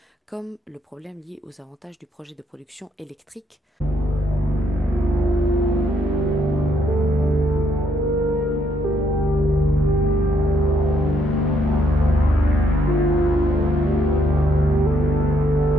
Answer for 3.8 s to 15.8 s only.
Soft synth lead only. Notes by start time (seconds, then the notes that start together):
4.88 F4
5.88 G4
6.88 A4
7.85 A#4
8.84 G4
9.82 G4
12.84 F4
13.86 G4
14.86 A4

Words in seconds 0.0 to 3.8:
comme le problème lié aux avantages du projet de production électrique